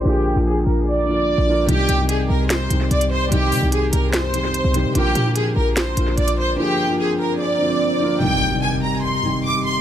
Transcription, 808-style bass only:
\new Staff \with { instrumentName = "808-style bass" } { \clef bass \time 4/4 \key c \minor \tempo 4 = 147 bes,,8. bes,,8. bes,,4.~ bes,,16 bes,,8. | c,8 c,4 c,4 c,8 c,4 | c,8 c16 c,8. c,4.~ c,16 c,8 c16 | bes,,8 bes,4 bes,,4 bes,,8 bes,,4 |
r1 | r1 | }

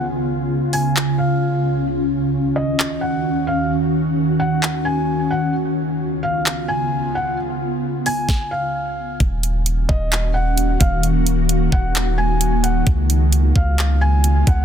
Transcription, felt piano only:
\new Staff \with { instrumentName = "Felt piano" } { \time 4/4 \key ees \minor \tempo 4 = 131 r4. aes''4 f''4. | r4. ees''4 ges''4 f''8 | r4. ges''4 aes''4 ges''8 | r4. f''4 aes''4 ges''8 |
r4. aes''4 f''4. | r4. ees''4 ges''4 f''8 | r4. ges''4 aes''4 ges''8 | r4. f''4 aes''4 ges''8 | }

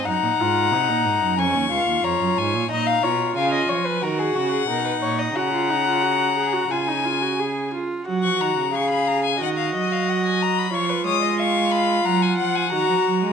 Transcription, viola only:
\new Staff \with { instrumentName = "Viola" } { \time 4/4 \key des \mixolydian \tempo 4 = 90 ees'8 f'8 ees'4 des'8 f'4. | \key fis \major dis'8 eis'4. fis'4 dis'4 | fis'16 eis'16 dis'16 eis'16 fis'8 gis'16 fis'16 eis'16 dis'16 eis'16 fis'16 gis'8 eis'8 | fis'4 gis'4 fis'2 |
eis'2. fis'4 | }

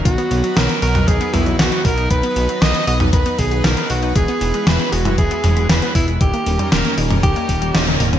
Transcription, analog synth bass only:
\new Staff \with { instrumentName = "Analog synth bass" } { \clef bass \time 4/4 \key b \major \tempo 4 = 117 b,,8 b,,8 b,,8 b,,8 b,,8 b,,8 b,,8 b,,8 | b,,8 b,,8 b,,8 b,,8 b,,8 b,,8 b,,8 b,,8 | e,,8 e,,8 e,,8 e,,8 e,,8 e,,8 e,,8 e,,8 | dis,,8 dis,,8 dis,,8 dis,,8 dis,,8 dis,,8 dis,,8 dis,,8 | }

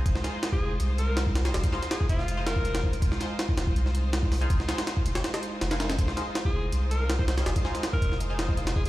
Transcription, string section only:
\new Staff \with { instrumentName = "String section" } { \time 4/4 \key f \minor \tempo 4 = 162 <aes ees' f' c''>4. <aes ees' f' c''>2~ <aes ees' f' c''>8 | <aes ees' f' c''>4. <aes ees' f' c''>2~ <aes ees' f' c''>8 | <aes ees' f' c''>4. <aes ees' f' c''>2~ <aes ees' f' c''>8 | <aes ees' f' c''>4. <aes ees' f' c''>2 <aes ees' f' c''>8 |
<aes ees' f' c''>4. <aes ees' f' c''>2~ <aes ees' f' c''>8 | <aes ees' f' c''>4. <aes ees' f' c''>2~ <aes ees' f' c''>8 | }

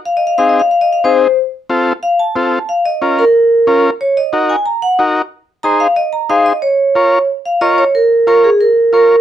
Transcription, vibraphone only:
\new Staff \with { instrumentName = "Vibraphone" } { \time 4/4 \key bes \minor \tempo 4 = 183 \tuplet 3/2 { f''8 ees''8 f''8 f''8 ees''8 f''8 f''8 ees''8 f''8 } c''4 | r2 f''8 a''4. | f''8 ees''4 bes'2 r8 | des''8 ees''4 aes''8 bes''8 ges''8 r4 |
r4 bes''8 f''8 ees''8 bes''8 f''8 ees''8 | des''2 r8 f''8 ees''8 des''8 | bes'4 bes'8 aes'8 bes'4 bes'4 | }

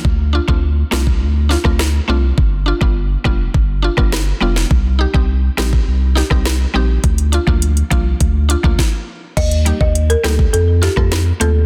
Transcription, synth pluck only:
\new Staff \with { instrumentName = "Synth pluck" } { \time 4/4 \key d \phrygian \tempo 4 = 103 r8 <d' f'>16 <a c' d' f'>16 r8 <a c' d' f'>16 r8. <d' f'>16 <a c' d' f'>16 r8 <a c' d' f'>16 r16 | r8 <d' f'>16 <g b d' f'>16 r8 <g b d' f'>16 r8. <d' f'>16 <g b d' f'>16 r8 <g b d' f'>16 r16 | r8 <ees' g'>16 <g c' ees' g'>16 r8 <g c' ees' g'>16 r8. <ees' g'>16 <g c' ees' g'>16 r8 <g c' ees' g'>16 r16 | r8 <d' f'>16 <f bes d' f'>16 r8 <f bes d' f'>16 r8. <d' f'>16 <f bes d' f'>16 r4 |
r8 <g bes ees' g'>16 r8. <g bes ees' g'>16 r8. <f' a'>16 <a c' f' a'>16 r8 <a c' f' a'>16 r16 | }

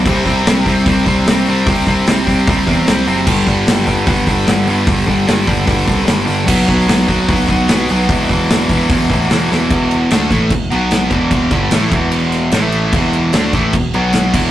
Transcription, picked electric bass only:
\new Staff \with { instrumentName = "Picked electric bass" } { \clef bass \time 4/4 \key e \minor \tempo 4 = 149 c,8 c,8 c,8 c,8 c,8 c,8 c,8 c,8 | c,8 c,8 c,8 c,8 c,8 e,8 c,8 fis,,8 | g,,8 g,,8 g,,8 g,,8 g,,8 g,,8 g,,8 g,,8 | g,,8 g,,8 g,,8 g,,8 g,,8 c,8 g,,8 g,,8 |
b,,8 b,,8 b,,8 b,,8 b,,8 b,,8 b,,8 b,,8 | e,,8 e,,8 e,,8 e,,8 e,,8 a,,8 e,,8 e,,8 | e,,4 d,8 a,,8 e,,8 b,,4 e,,8~ | e,,8 g,,8 a,,8 e,,4. a,,4 |
e,,4 d,8 a,,8 e,,8 b,,4 e,,8 | }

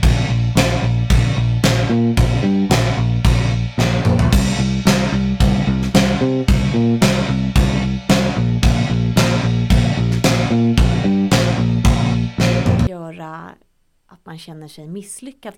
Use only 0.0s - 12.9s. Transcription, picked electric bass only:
\new Staff \with { instrumentName = "Picked electric bass" } { \clef bass \time 4/4 \key bes \lydian \tempo 4 = 112 bes,,8 bes,,8 bes,,8 bes,,8 bes,,8 bes,,8 bes,,8 bes,8 | bes,,8 g,8 bes,,8 bes,,8 bes,,4 bes,,8 bes,,8 | c,8 c,8 c,8 c,8 c,8 c,8 c,8 c8 | c,8 bes,8 c,8 c,8 c,4 c,8 bes,,8 |
bes,,8 bes,,8 bes,,8 bes,,8 bes,,8 bes,,8 bes,,8 bes,8 | bes,,8 g,8 bes,,8 bes,,8 bes,,4 bes,,8 bes,,8 | }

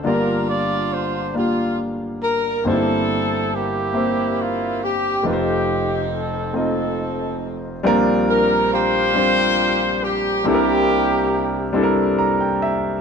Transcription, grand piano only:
<<
  \new Staff \with { instrumentName = "Grand piano" } { \time 6/8 \key bes \major \tempo 4. = 46 << { r2. | r2. | r2. | r2. |
r2 bes''16 g''16 e''8 | } \\ { <bes d' f' g' d''>4. <bes d' f' g' f''>4. | <bes c' ees' e' g' c''>4. <bes c' g' c'' e''>4. | <a c' ees' f' ces'' c''>4. <a c' ees' f' ees''>4. | <g c' d' f' bes'>4. <g c' d' f' c''>4. |
<g c' d' e' a' bes'>4. <g c' d' e' a' bes'>4. | } >> }
  \new Staff \with { instrumentName = "Grand piano" } { \clef bass \time 6/8 \key bes \major <g,, g,>2. | <g,, g,>2. | <f,, f,>2. | <bes,, bes,>2. |
<c, c>2. | }
>>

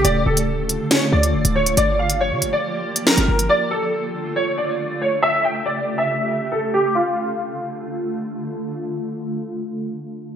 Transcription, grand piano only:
\new Staff \with { instrumentName = "Grand piano" } { \time 4/4 \key d \minor \tempo 4 = 139 d''8 a'4. cis''8 d''4 cis''8 | d''8 f''8 cis''8. d''4~ d''16 bes'4 | d''8 a'4. cis''8 d''4 cis''8 | e''8 g''8 d''8. e''4~ e''16 a'8 g'8 |
f'2. r4 | r1 | }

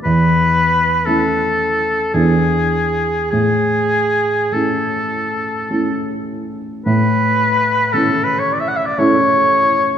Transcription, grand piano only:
\new Staff \with { instrumentName = "Grand piano" } { \time 3/4 \key a \major \tempo 4 = 56 e,4 <a cis' e'>4 <e, b d' e'>4 | a,4 <a cis' e'>4 <a cis' e'>4 | a,4 <a cis' e'>4 <a cis' e'>4 | }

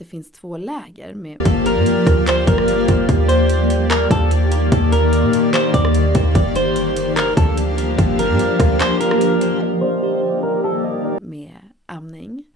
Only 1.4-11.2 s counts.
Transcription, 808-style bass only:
\new Staff \with { instrumentName = "808-style bass" } { \clef bass \time 4/4 \key ees \lydian \tempo 4 = 147 g,,8. g,16 r8 d,4 g,,4 g,,8 | ees,2~ ees,8 ees,4. | ees,4~ ees,16 bes,4~ bes,16 ees,4 ees,8 | g,,2~ g,,8 d,4. |
g,,8. g,16 r8 d,8 r2 | r1 | }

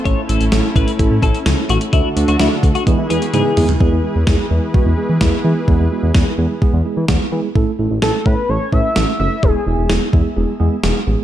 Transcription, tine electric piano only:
\new Staff \with { instrumentName = "Tine electric piano" } { \time 4/4 \key e \mixolydian \tempo 4 = 128 <a cis' e' a'>8 <a cis' e' a'>8 <a cis' e' a'>8 <a cis' e' a'>8 <a cis' e' a'>8 <a cis' e' a'>8 <a cis' e' a'>8 <a cis' e' a'>8 | <a d' fis' a'>8 <a d' fis' a'>8 <a d' fis' a'>8 <a d' fis' a'>8 <gis b e' gis'>8 <gis b e' gis'>8 <gis b e' gis'>8 <gis b e' gis'>8 | <gis b e' gis'>8 <gis b e' gis'>8 <gis b e' gis'>8 <gis b e' gis'>8 <gis b e' fis'>8 <gis b e' gis'>8 <gis b e' gis'>8 <gis b e' gis'>8 | <gis b e' gis'>8 <gis b e' fis'>8 <gis b e' gis'>8 <gis b e' gis'>8 <gis b e' gis'>8 <gis b e' gis'>8 <gis b e' gis'>8 <gis b e' gis'>8 |
<a cis' e' a'>8 <a cis' e' a'>8 <a cis' e' a'>8 <a cis' e' a'>8 <a cis' e' a'>8 <a cis' e' b'>8 <a cis' e' a'>8 <a cis' e' a'>8 | <gis b e' gis'>8 <gis b e' gis'>8 <gis b e' gis'>8 <gis b e' gis'>8 <gis b e' gis'>8 <gis b e' gis'>8 <gis b e' gis'>8 <gis b e' gis'>8 | }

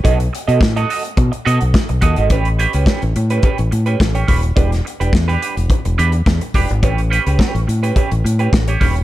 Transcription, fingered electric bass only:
\new Staff \with { instrumentName = "Fingered electric bass" } { \clef bass \time 4/4 \key a \mixolydian \tempo 4 = 106 b,,8 r16 b,16 a,8 r8 b,16 r16 b,16 b,,16 r16 b,,16 dis,16 gis,,16 | a,,8. cis,16 r16 a,,16 a,8 r16 a,,16 a,8 a,,8 dis,,8 | e,,8 r16 e,,16 e,8 r16 e,,16 r16 e,,16 e,8 e,16 r16 e,,16 gis,,16 | a,,8. cis,16 r16 a,,16 a,8 r16 a,,16 a,8 a,,8 dis,,8 | }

